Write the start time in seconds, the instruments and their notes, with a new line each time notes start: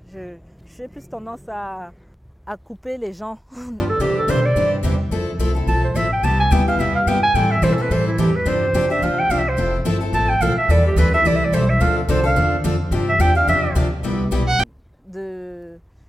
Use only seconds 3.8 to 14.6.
Already playing: upright bass G2
3.89 clarinet A4
3.99 upright bass C3, steel-string acoustic guitar C3 D3 E3 G3 C4 D4 E4 G4 C5, clarinet G4
4.18 clarinet A4
4.27 upright bass B2, steel-string acoustic guitar C3 D3 E3 G3 C4 D4 E4 G4 C5, clarinet C5
4.46 clarinet D5
4.56 upright bass G2, steel-string acoustic guitar C3 D3 E3 G3 C4 D4 E4 G4 C5
4.83 upright bass E2, steel-string acoustic guitar C3 D3 E3 G3 C4 D4 E4 G4 C5
5.11 upright bass F2, steel-string acoustic guitar F3 A3 C4 E4 A4
5.39 upright bass C2, steel-string acoustic guitar F3 A3 C4 E4 A4
5.55 steel-string acoustic guitar C4 E4 A4
5.67 upright bass B1, steel-string acoustic guitar F3 A3 C4 E4 A4, clarinet A5
5.85 clarinet C5
5.94 upright bass A1, steel-string acoustic guitar F3 A3 C4 E4 A4, clarinet E5
6.13 clarinet G5
6.23 upright bass C2, steel-string acoustic guitar C3 G3 B3 E4 G4, clarinet A5
6.40 clarinet G#5
6.51 upright bass D2, steel-string acoustic guitar C3 G3 B3 E4 G4, clarinet G5
6.68 steel-string acoustic guitar B3 E4 G4, clarinet F5
6.79 upright bass E2, steel-string acoustic guitar C3 G3 B3 E4 G4, clarinet E5
6.96 clarinet F5
7.06 upright bass G2, steel-string acoustic guitar C3 G3 B3 E4 G4, clarinet G5
7.23 clarinet G#5
7.34 upright bass A2, steel-string acoustic guitar E3 G3 C4 E4 A4, clarinet G5
7.51 clarinet E5
7.62 upright bass B2, steel-string acoustic guitar E3 G3 C4 E4 A4, clarinet C5
7.73 clarinet A4
7.78 steel-string acoustic guitar C4 E4 A4, clarinet B4
7.91 upright bass A2, steel-string acoustic guitar E3 G3 C4 E4 A4, clarinet C5
8.08 clarinet E4
8.18 upright bass E2, steel-string acoustic guitar E3 G3 C4 E4 A4, clarinet G4
8.36 clarinet B4
8.46 upright bass G2, steel-string acoustic guitar C3 F3 C4 D4 G4, clarinet C5
8.73 upright bass F2, steel-string acoustic guitar C3 F3 C4 D4 G4
8.90 steel-string acoustic guitar C4 D4 G4, clarinet E5
9.02 upright bass D2, steel-string acoustic guitar C3 F3 C4 D4 G4, clarinet F5
9.19 clarinet G5
9.29 upright bass C2, steel-string acoustic guitar C3 F3 C4 D4 G4, clarinet F5
9.39 clarinet E5
9.49 clarinet C5
9.57 upright bass F1, steel-string acoustic guitar F3 A3 C4 E4 A4
9.85 upright bass G1, steel-string acoustic guitar F3 A3 C4 E4 A4
10.01 steel-string acoustic guitar C4 E4 A4
10.13 upright bass A1, steel-string acoustic guitar F3 A3 C4 E4 A4, clarinet A5
10.29 clarinet G5
10.40 upright bass B1, steel-string acoustic guitar F3 A3 C4 E4 A4, clarinet F5
10.57 clarinet E5, muted upright bass stroke
10.68 upright bass E2, steel-string acoustic guitar E3 G3 C4 E4 A4, clarinet D5
10.87 clarinet G4
10.96 upright bass D2, steel-string acoustic guitar E3 G3 C4 E4 A4, clarinet B4
11.14 steel-string acoustic guitar C4 E4 A4, clarinet E5
11.24 upright bass C2, steel-string acoustic guitar E3 G3 C4 E4 A4, clarinet D5
11.36 clarinet E5
11.44 clarinet D5
11.52 upright bass B1, steel-string acoustic guitar E3 G3 C4 E4 A4, clarinet C5
11.70 clarinet E5
11.80 upright bass D2, steel-string acoustic guitar D3 F3 C4 D4 A4, clarinet F5
11.98 clarinet A4
12.08 upright bass C2, steel-string acoustic guitar D3 F3 C4 D4 A4, clarinet C5
12.24 steel-string acoustic guitar C4 D4 A4, clarinet F5
12.36 upright bass E2, steel-string acoustic guitar D3 F3 C4 D4 A4
12.64 upright bass F2, steel-string acoustic guitar D3 F3 C4 D4 A4
12.91 upright bass G2, steel-string acoustic guitar C3 F3 C4 D4 G4
13.09 clarinet E5
13.19 upright bass E2, steel-string acoustic guitar C3 F3 C4 D4 G4, clarinet G5
13.35 steel-string acoustic guitar C4 D4 G4, clarinet F5
13.48 upright bass F2, steel-string acoustic guitar C3 F3 C4 D4 G4, clarinet E5
13.75 upright bass D2, steel-string acoustic guitar C3 F3 C4 D4 G4
14.03 upright bass C2, steel-string acoustic guitar C3 G3 B3 E4 G4
14.31 upright bass B1, steel-string acoustic guitar C3 G3 B3 E4 G4
14.47 violin F#5
14.59 upright bass A1, steel-string acoustic guitar C3 G3 B3 E4 G4, violin G5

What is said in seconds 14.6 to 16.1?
de,